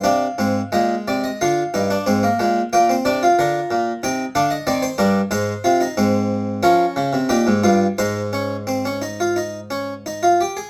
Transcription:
<<
  \new Staff \with { instrumentName = "Harpsichord" } { \time 4/4 \key aes \major \tempo 4 = 90 << { f''4 ees''8 d''16 ees''16 f''2 | g''8 d''8 bes'4 g''8 f''16 ees''16 d''16 c''16 bes'8 | c''2 bes'4 g'4 | c''2.~ c''8 r8 | } \\ { d'8 c'8 aes4 f'8 ees'16 d'16 c'16 bes16 aes8 | bes16 c'16 d'16 f'4~ f'16 ees'8 d'8 c'8 d'8 | ees'8 f'16 ees'16 c'4 des'4 ees'8 f'8 | ees'8 des'8 c'16 des'16 ees'16 f'16 ees'8 des'8 ees'16 f'16 g'16 aes'16 | } >> }
  \new Staff \with { instrumentName = "Harpsichord" } { \clef bass \time 4/4 \key aes \major c8 aes,8 bes,8 c8 d8 g,8 aes,8 bes,8 | bes,8 c8 d8 bes,8 c8 d8 ees8 g,8 | aes,8 c8 aes,4 f8 des16 c16 bes,16 aes,16 g,8 | aes,2.~ aes,8 r8 | }
>>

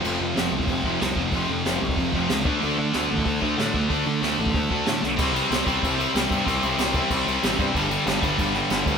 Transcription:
<<
  \new Staff \with { instrumentName = "Distorted electric guitar" } { \clef bass \time 4/4 \key d \dorian \tempo 4 = 186 <f, c f>2. <f, c f>8 <f, c f>8~ | <f, c f>2. <f, c f>8 <d a d'>8~ | <d a d'>2. <d a d'>8 <d a d'>8~ | <d a d'>2. <d a d'>8 r8 |
<c g c'>4. <c g c'>2~ <c g c'>8 | <c g c'>4. <c g c'>2~ <c g c'>8 | <g, d g>4. <g, d g>2~ <g, d g>8 | }
  \new Staff \with { instrumentName = "Distorted electric guitar" } { \clef bass \time 4/4 \key d \dorian <f, c f>8 <f, c>8 <f, c f>8 <f, c>8 <f, c>8 <f, c f>8 <f, c>8 <f, c>8 | <f, c f>8 <f, c>8 <f, c f>8 <f, c>8 <f, c>8 <f, c f>8 <f, c>8 <d a d'>8 | <d a d'>8 <d a>8 <d a d'>8 <d a>8 <d a>8 <d a d'>8 <d a>8 <d a>8 | <d a d'>8 <d a>8 <d a d'>8 <d a>8 <d a>8 <d a d'>8 <d a>8 <d a>8 |
<c g c'>8 <c g c'>8 <c g c'>8 <c g c'>8 <c g c'>8 <c g c'>8 <c g c'>8 <c g c'>8 | <c g c'>8 <c g c'>8 <c g c'>8 <c g c'>8 <c g c'>8 <c g c'>8 <c g c'>8 <c g c'>8 | <g, d g>8 <g, d g>8 <g, d g>8 <g, d g>8 <g, d g>8 <g, d g>8 <g, d g>8 <g, d g>8 | }
  \new Staff \with { instrumentName = "Distorted electric guitar" } { \clef bass \time 4/4 \key d \dorian <f, c f>8 <f, c>8 <f, c f>8 <f, c>8 <f, c>8 <f, c f>8 <f, c>8 <f, c>8 | <f, c f>8 <f, c>8 <f, c f>8 <f, c>8 <f, c>8 <f, c f>8 <f, c>8 <d a d'>8 | <d a d'>8 <d a>8 <d a d'>8 <d a>8 <d a>8 <d a d'>8 <d a>8 <d a>8 | <d a d'>8 <d a>8 <d a d'>8 <d a>8 <d a>8 <d a d'>8 <d a>8 <d a>8 |
<c g c'>8 <c g c'>8 <c g c'>8 <c g c'>8 <c g c'>8 <c g c'>8 <c g c'>8 <c g c'>8 | <c g c'>8 <c g c'>8 <c g c'>8 <c g c'>8 <c g c'>8 <c g c'>8 <c g c'>8 <c g c'>8 | <g, d g>8 <g, d g>8 <g, d g>8 <g, d g>8 <g, d g>8 <g, d g>8 <g, d g>8 <g, d g>8 | }
  \new Staff \with { instrumentName = "Picked electric bass" } { \clef bass \time 4/4 \key d \dorian f,,8 f,8 f,,8 c,8 f,,8 f,,8 c,8 f,,8 | f,,8 f,8 f,,8 c,8 f,,8 f,,8 des,8 d,8 | d,8 d8 d,8 a,,8 d,8 d,8 a,8 d,8 | d,8 d8 d,8 a,,8 d,8 d,8 a,8 b,,8 |
c,4 c,8 c,8 c,4 c,8 g,8 | c,8 c,8 c,4 c,8 c,8 a,,8 g,8 | g,,4 g,,8 g,,8 g,,4 g,,8 d,8 | }
  \new DrumStaff \with { instrumentName = "Drums" } \drummode { \time 4/4 cymc4 <hho sn>8. bd16 <hho bd>8 bd8 <hho sn>8 bd8 | <hho bd>4 <hho sn>8. bd16 <hho bd>8 bd8 <hho sn>8 bd8 | hho4 <hho sn>8. bd16 <hho bd>8 bd8 <hho sn>8 bd8 | <hho bd>4 <hho sn>8. bd16 <hho bd>8 bd8 <hho sn>8 sn8 |
<cymc bd>8 cymc8 <cymc sn>8 <cymc bd>8 <cymc bd>8 cymc8 <cymc sn>8 <cymc bd>8 | <cymc bd>8 cymc8 <cymc sn>8 <cymc bd>8 <cymc bd>8 cymc8 <cymc sn>8 <cymc bd>8 | <cymc bd>8 cymc8 <cymc sn>8 <cymc bd>8 <cymc bd>8 cymc8 <cymc sn>8 <cymc bd>8 | }
>>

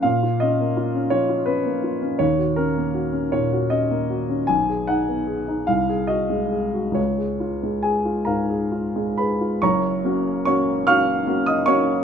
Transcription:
\new Staff \with { instrumentName = "Grand piano" } { \time 6/8 \key fis \major \tempo 4. = 50 << { eis''8 dis''4 cis''8 b'4 | cis''8 ais'4 cis''8 dis''4 | gis''8 fis''4 eis''8 dis''4 | cis''4 <gis' gis''>8 <ais' eis'' ais''>4 <b' b''>8 |
<cis'' ais'' cis'''>4 <cis'' cis'''>8 <eis'' cis''' eis'''>8. <dis'' dis'''>16 <cis'' cis'''>8 | } \\ { ais,16 eis'16 cis'16 ais16 eis'16 cis'16 eis16 eis'16 cis'16 ais16 eis'16 cis'16 | dis,16 fis'16 cis'16 ais16 fis'16 cis'16 ais,16 fis'16 cis'16 ais16 fis'16 cis'16 | b,,16 gis'16 dis'16 b16 gis'16 dis'16 bis,,16 gis'16 fis'16 gis16 gis'16 fis'16 | cis,16 gis'16 eis'16 gis8 eis'16 gis,16 gis'16 eis'16 gis16 gis'16 eis'16 |
<fis,, fis,>8 <ais cis' fis'>8 <ais cis' fis'>8 <ais cis' fis'>8 <ais cis' fis'>8 <ais cis' fis'>8 | } >> }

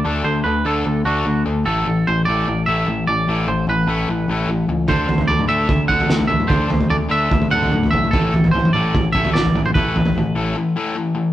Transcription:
<<
  \new Staff \with { instrumentName = "Clean electric guitar" } { \time 4/4 \key d \mixolydian \tempo 4 = 148 d''8 c''8 b'8 a'4 fis'4 r8 | a'4 c''8 d''4 e''4 d''8~ | d''8 c''8 b'2~ b'8 r8 | c''4 d''8 e''4 fis''4 e''8 |
c''4 d''8 e''4 fis''4 e''8 | a'4 c''8 d''4 e''8 d''8. c''16 | b'2. r4 | }
  \new Staff \with { instrumentName = "Overdriven electric guitar" } { \clef bass \time 4/4 \key d \mixolydian <d a d'>8 <d a>8 <d a>8 <d a d'>8 <d a>8 <d a d'>8 <d a>8 <d a>8 | <a, e a>8 <a, e>8 <a, e>8 <a, e a>8 <a, e>8 <a, e a>8 <a, e>8 <a, e>8 | <a, e a>8 <a, e>8 <a, e>8 <a, e a>8 <a, e>8 <a, e a>8 <a, e>8 <a, e>8 | <d a d'>8 <d a>8 <d a>8 <d a d'>8 <d a>8 <d a d'>8 <d a>8 <d a>8 |
<d a d'>8 <d a>8 <d a>8 <d a d'>8 <d a>8 <d a d'>8 <d a>8 <d a>8 | <a, e a>8 <a, e>8 <a, e>8 <a, e a>8 <a, e>8 <a, e a>8 <a, e>8 <a, e>8 | <a, e a>8 <a, e>8 <a, e>8 <a, e a>8 <a, e>8 <a, e a>8 <a, e>8 <a, e>8 | }
  \new Staff \with { instrumentName = "Picked electric bass" } { \clef bass \time 4/4 \key d \mixolydian d,8 d,8 d,8 d,8 d,8 d,8 d,8 d,8 | a,,8 a,,8 a,,8 a,,8 a,,8 a,,8 a,,8 a,,8 | a,,8 a,,8 a,,8 a,,8 a,,8 a,,8 a,,8 cis,8 | d,8 d,8 d,8 d,8 d,8 d,8 d,8 d,8 |
d,8 d,8 d,8 d,8 d,8 d,8 d,8 b,,8 | a,,8 a,,8 a,,8 a,,8 a,,8 a,,8 a,,8 a,,8 | a,,8 a,,8 a,,8 a,,8 r2 | }
  \new DrumStaff \with { instrumentName = "Drums" } \drummode { \time 4/4 r4 r4 r4 r4 | r4 r4 r4 r4 | r4 r4 r4 r4 | <bd tomfh>8 tomfh16 tomfh16 tomfh16 toml8. <bd tomfh>8 bd16 tomfh16 sn16 tomfh16 tomfh16 toml16 |
<bd tomfh>8 tomfh16 tomfh16 tomfh4 <bd tomfh>16 tomfh16 toml16 tomfh16 toml16 tomfh16 <bd tomfh>16 toml16 | <bd tomfh>8 tomfh16 tomfh16 tomfh16 toml8. <bd tomfh>8 bd16 tomfh16 sn16 tomfh16 tomfh16 toml16 | <bd tomfh>8 tomfh16 tomfh16 tomfh4 r4 r4 | }
>>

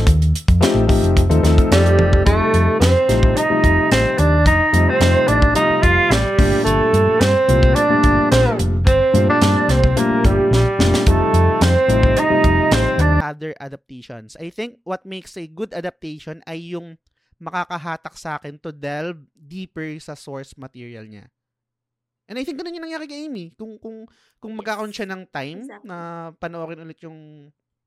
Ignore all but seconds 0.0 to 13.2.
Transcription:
<<
  \new Staff \with { instrumentName = "Flute" } { \time 4/4 \key f \mixolydian \tempo 4 = 109 r2. g'4 | a'4 c''4 ees''4 c''8 d''8 | ees''8. c''8. d''8 ees''8 f''8 g'4 | a'4 c''4 d''4 c''8 r8 |
c''8. d''8. c''8 bes'8 g'8 g'4 | a'4 c''4 ees''4 c''8 d''8 | }
  \new Staff \with { instrumentName = "Tenor saxophone" } { \time 4/4 \key f \mixolydian r2. g4 | a4 c'4 ees'4 c'8 d'8 | ees'8. c'8. d'8 ees'8 f'8 g4 | a4 c'4 d'4 c'8 r8 |
c'8. d'8. c'8 bes8 g8 g4 | a4 c'4 ees'4 c'8 d'8 | }
  \new Staff \with { instrumentName = "Grand piano" } { \clef bass \time 4/4 \key f \mixolydian r4 <f a c' ees' g'>8 <f a c' ees' g'>8 r16 <f a c' ees' a'>16 <f a c' ees' a'>4. | <c f g a ees'>4~ <c f g a ees'>16 r16 <c f g a ees'>8 r16 <c f g a ees'>4. r16 | r8 <c f g a c'>8 <c f g a ees'>8. r16 <c f g a f'>4~ <c f g a f'>16 r16 <bes, f g a d'>8~ | <bes, f g a d'>4 r8 <bes, f g a c'>8 r16 <bes, f g a d'>4. r16 |
r8 <bes, f g a d'>8 <bes, f g a c'>8. r16 <bes, f g a d'>4~ <bes, f g a d'>16 r16 <bes, f g a d'>8 | <c f g a ees'>4~ <c f g a ees'>16 r16 <c f g a ees'>8 r16 <c f g a ees'>4. r16 | }
  \new Staff \with { instrumentName = "Fingered electric bass" } { \clef bass \time 4/4 \key f \mixolydian ees,8 r16 f,16 r16 a,,8 f,,8 ees,16 ees,16 r16 f,8 f,,8 | f,,16 r16 f,16 r16 f,16 r16 a,,8 r8 f,,16 r16 a,,16 r16 ees,8 | f,,16 r16 f,16 r16 f,16 r16 a,,8 r8 f,,16 r16 a,,16 r16 g,,16 r16 | g,,16 r16 g,16 r16 g,16 r16 c,8 r8 g,,16 r16 bes,,16 r16 f,,8 |
g,,16 r16 g,16 r16 g,16 r16 c,8 r8 g,,16 r16 bes,,16 r16 f,,16 r16 | f,,16 r16 f,16 r16 f,16 r16 a,,8 r8 f,,16 r16 a,,16 r16 ees,8 | }
  \new DrumStaff \with { instrumentName = "Drums" } \drummode { \time 4/4 <hh bd>16 hh16 hh16 <hh bd>16 <hh sn>8 <hho bd>16 hh16 <hh bd>16 hh16 <hh sn>16 <hh bd>16 <hh sn>16 hh16 tommh16 bd16 | <hh bd>8 hh8 <hh sn>8 <hh sn>16 bd16 hh8 <hh bd>8 <hh sn>8 hh8 | <hh bd>8 hh8 <hh sn>8 hh16 bd16 hh8 <hh bd>8 <hh sn>8 <hho bd>8 | hh8 hh8 <hh sn>8 hh16 bd16 hh8 <hh bd>8 <hh sn>8 hh8 |
<hh bd>8 hh8 <hh sn>8 <hh sn>16 bd16 hh8 <hh bd>8 sn8 sn16 sn16 | <hh bd>8 hh8 <hh sn>8 hh16 bd16 hh8 <hh bd>8 <hh sn>8 hh8 | }
>>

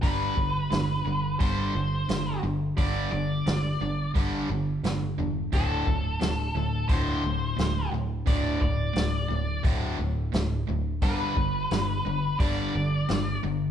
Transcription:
<<
  \new Staff \with { instrumentName = "Lead electric guitar" } { \time 4/4 \key g \major \tempo 4 = 87 b'2 c''4. r8 | d''8 d''4. r2 | a'2 c''4. r8 | d''8 d''4. r2 |
b'2 d''4. r8 | }
  \new Staff \with { instrumentName = "Overdriven electric guitar" } { \clef bass \time 4/4 \key g \major <g, d g>8 <g, d>8 <g, d>8 <g, d>8 <g, d g>8 <g, d>8 <g, d>8 <g, d>8 | <g, d g>8 <g, d>8 <g, d>8 <g, d>8 <g, d g>8 <g, d>8 <g, d>8 <g, d>8 | <d, a, d>8 <d, a,>8 <d, a,>8 <d, a,>8 <d, a, d>8 <d, a,>8 <d, a,>8 <d, a,>8 | <d, a, d>8 <d, a,>8 <d, a,>8 <d, a,>8 <d, a, d>8 <d, a,>8 <d, a,>8 <d, a,>8 |
<g, d g>8 <g, d>8 <g, d>8 <g, d>8 <g, d g>8 <g, d>8 <g, d>8 <g, d>8 | }
  \new Staff \with { instrumentName = "Overdriven electric guitar" } { \clef bass \time 4/4 \key g \major <g, d g>8 <g, d>8 <g, d>8 <g, d>8 <g, d g>8 <g, d>8 <g, d>8 <g, d>8 | <g, d g>8 <g, d>8 <g, d>8 <g, d>8 <g, d g>8 <g, d>8 <g, d>8 <g, d>8 | <d, a, d>8 <d, a,>8 <d, a,>8 <d, a,>8 <d, a, d>8 <d, a,>8 <d, a,>8 <d, a,>8 | <d, a, d>8 <d, a,>8 <d, a,>8 <d, a,>8 <d, a, d>8 <d, a,>8 <d, a,>8 <d, a,>8 |
<g, d g>8 <g, d>8 <g, d>8 <g, d>8 <g, d g>8 <g, d>8 <g, d>8 <g, d>8 | }
  \new Staff \with { instrumentName = "Picked electric bass" } { \clef bass \time 4/4 \key g \major g,,8 g,,8 g,,8 g,,8 g,,8 g,,8 g,,8 g,,8 | g,,8 g,,8 g,,8 g,,8 g,,8 g,,8 g,,8 e,,8 | d,,8 d,,8 d,,8 d,,8 d,,8 d,,8 d,,8 d,,8 | d,,8 d,,8 d,,8 d,,8 d,,8 d,,8 d,,8 d,,8 |
g,,8 g,,8 g,,8 g,,8 g,,8 g,,8 g,,8 g,,8 | }
  \new DrumStaff \with { instrumentName = "Drums" } \drummode { \time 4/4 <hho bd>8 bd8 <hho sn>4 <hho bd>4 <hho sn>4 | <hho bd>4 <hho sn>4 <hho bd>4 <hho sn>4 | <hho bd>8 bd8 <hho sn>4 <hho bd>4 <hho sn>4 | <hho bd>8 bd8 <hho sn>4 <hho bd>4 <hho sn>4 |
<hho bd>8 bd8 <hho sn>4 <hho bd>4 <hho sn>4 | }
>>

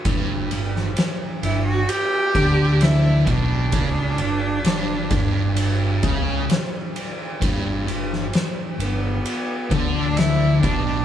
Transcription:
<<
  \new Staff \with { instrumentName = "Cello" } { \time 4/4 \key g \lydian \tempo 4 = 65 r4. e'16 fis'16 g'4 e'8 d'8~ | d'2~ d'8 r4. | r4. b4~ b16 d'16 e'8 d'8 | }
  \new Staff \with { instrumentName = "Distorted electric guitar" } { \clef bass \time 4/4 \key g \lydian g,8 g,8 r8 g,8 r8 d4 b,8 | cis8 g,8 g,8 g,4 cis8 r4 | g,8 g,8 r8 g,8 r8 d4 b,8 | }
  \new Staff \with { instrumentName = "Distorted electric guitar" } { \clef bass \time 4/4 \key g \lydian g,8 g,8 r8 g,8 r8 d4 b,8 | cis8 g,8 g,8 g,4 cis8 r4 | g,8 g,8 r8 g,8 r8 d4 b,8 | }
  \new Staff \with { instrumentName = "Picked electric bass" } { \clef bass \time 4/4 \key g \lydian g,,8 g,,8 r8 g,,8 r8 d,4 b,,8 | cis,8 g,,8 g,,8 g,,4 cis,8 r4 | g,,8 g,,8 r8 g,,8 r8 d,4 b,,8 | }
  \new DrumStaff \with { instrumentName = "Drums" } \drummode { \time 4/4 <bd cymr>8 cymr16 sn16 <cymr sn>8 cymr8 cymr8 <bd cymr>8 <cymr sn>8 <bd cymr>8 | <bd cymr>8 cymr8 <cymr sn>8 <bd cymr>8 cymr8 <bd cymr>8 <cymr sn>8 cymr8 | <bd cymr>8 cymr16 sn16 <cymr sn>8 cymr8 cymr8 <bd cymr>8 <cymr sn>8 <bd cymr>8 | }
>>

